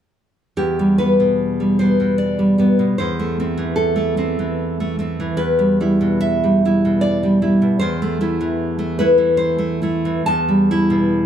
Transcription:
nylon-string guitar
0.57 E2 G4
0.79 G3
0.98 G3 B3 B4
1.20 B2
1.60 G3
1.79 G3 B3 C5
2.00 B2
2.18 D5
2.39 G3
2.58 G3 B3
2.79 B2
2.98 E2 C5
3.19 A3
3.40 A3 C4
3.58 E3
3.76 A4
3.96 A3
4.17 A3 C4
4.39 E3
4.80 A3
4.99 A3 C4
5.20 E3
5.37 E2 B4
5.59 G3
5.80 G3 E4
6.01 B2
6.21 E5
6.44 G3
6.65 G3 E4
6.85 B2
7.01 D5
7.23 G3
7.42 G3 E4
7.62 B2
7.79 E2 C5
8.02 A3
8.21 A3 E4
8.41 E3
8.79 A3
8.99 A3 E4 B4
9.18 E3
9.37 C5
9.58 A3
9.82 A3 E4
10.05 E3
10.26 E2 A5
10.49 G3
10.71 G3 E4
10.90 B2

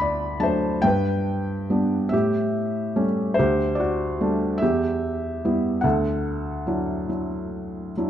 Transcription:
felt piano
Already playing: D2 D5 A5
0.00 D5 B5
0.40 F#3 A3 D4 C5 A5
0.82 G2 G5
0.86 B4
1.70 G3 B3 D4
2.09 A2 E5
2.13 G4
2.96 G3 A3 C#4
3.34 C5
3.39 D2 G4
3.75 D5
3.80 F#4
4.21 G3 A3 D4
4.58 E5
4.62 E2 G4
5.45 G3 B3 E4
5.81 D2 A4 F#5
6.67 F#3 D4 E4
7.09 F#3 D4 E4
7.97 F#3 D4 E4

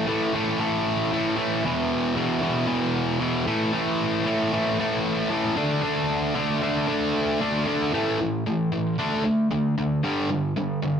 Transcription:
distorted electric guitar
0.07 A2 E3 A3
0.34 A2 E3 A3
0.59 A2 E3 A3
1.12 A2 E3 A3
1.37 A2 E3 A3
1.65 E2 B2 E3
2.16 E2 B2 E3
2.42 E2 B2 E3
2.67 E2 B2 E3
3.20 E2 B2 E3
3.46 A2 E3 A3
3.73 A2 E3 A3
4.25 A2 E3 A3
4.52 A2 E3 A3
4.79 A2 E3 A3
5.30 A2 E3 A3
5.56 D3 A3 D4
5.82 D3 A3 D4
6.35 D3 A3 D4
6.62 D3 A3 D4
6.87 D3 A3 D4
7.40 D3 A3 D4
7.66 D3 A3 D4
7.93 A2 E3 A3
8.20 A2 E3
8.46 A2 E3
8.72 A2 E3
8.99 D3 A3 D4
9.25 D3 A3
9.51 D3 A3
9.78 D3 A3
10.03 G2 D3 G3
10.30 G2 D3
10.56 G2 D3
10.82 G2 D3

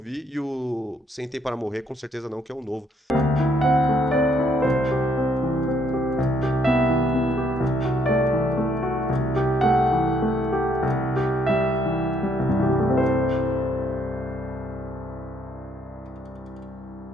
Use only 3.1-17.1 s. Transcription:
grand piano
3.14 D2
3.39 E4
3.61 C4 F#5
3.89 A3
4.11 C4 D5
4.39 E4
4.62 C2 C5
4.91 G4
5.18 C4
5.43 E3
5.68 C4
5.93 G4
6.18 C2
6.43 G4
6.64 B3 E5
6.89 E3
7.14 B3
7.37 G4
7.60 C2
7.85 F#4
8.06 A3 D5
8.33 E3
8.57 A3
8.83 F#4
9.09 C2
9.36 G4
9.61 A3 F#5
9.92 E3
10.22 A3
10.53 G4
10.83 C2
11.16 G4
11.46 G3 E5
11.86 E3
12.23 G3
12.39 C2
12.49 G2
12.59 E3 G4
12.70 G3
12.80 A3
12.90 C4
12.97 C5

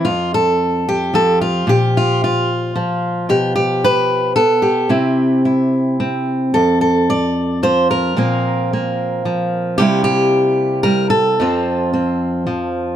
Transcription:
steel-string acoustic guitar
0.05 F2 F4
0.34 A4
0.89 G4
1.14 F3 A4
1.41 F4
1.67 A#2 G4
1.97 F4
2.24 F4
2.76 F3
3.29 B2 G4
3.56 G4
3.84 B4
4.36 B3 A4
4.62 G4
4.89 C3 C4 E4
5.45 E4
6.00 C4
6.54 F2 A4
6.81 A4
7.10 D5
7.63 F3 C5
7.91 A#4
8.17 A#2 F3 A#3 C4
8.73 A#3
9.25 F3
9.78 C3 G3 A#3 E4 G4
10.04 G4
10.83 G3 A#4
11.10 A4
11.40 F2 F3 C4 F4
11.94 C4
12.47 F3

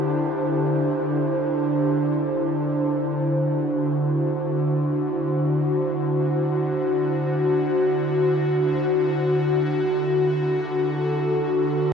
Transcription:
analog synth pad
Already playing: D3 D4 E4 G4 C5
3.36 F#4
10.55 A4
11.72 B4

